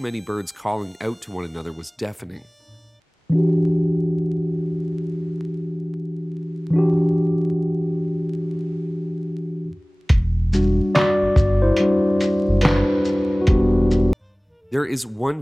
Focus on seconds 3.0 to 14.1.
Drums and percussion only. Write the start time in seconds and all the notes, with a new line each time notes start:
10.09 kick, closed hi-hat
10.53 shaker
10.95 snare, clap, closed hi-hat
11.36 kick, shaker
11.77 closed hi-hat
12.21 closed hi-hat, shaker
12.61 snare, closed hi-hat
12.66 clap
13.05 shaker
13.47 kick, closed hi-hat
13.91 shaker